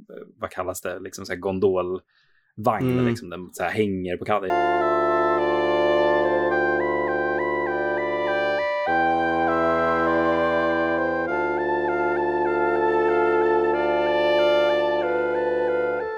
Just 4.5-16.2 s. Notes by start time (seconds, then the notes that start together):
Already playing: D2 F4 F5 A5 C6
4.78 E5 A5
5.08 A5
5.36 D5 A5
5.66 A5
5.95 A5
6.23 C5 A5
6.51 G5
6.80 B5
7.08 G5
7.39 B5
7.67 D5 G5 B5
7.98 B5
8.27 G5
8.58 B5
8.87 E2 E4 G5 C6
9.16 G5
9.45 E5 G5
9.75 G5
10.05 D5 G5
10.37 G5
10.66 G5
10.98 C5 G5
11.27 D2 F4 F5 A5
11.58 A5
11.88 F5
12.17 A5
12.46 A4 F5
12.76 A5
13.09 F5
13.42 A5
13.74 D5 F5
14.07 A5
14.39 F5
14.70 A5
15.02 B4 F5
15.35 A5
15.68 F5
16.00 A4 A5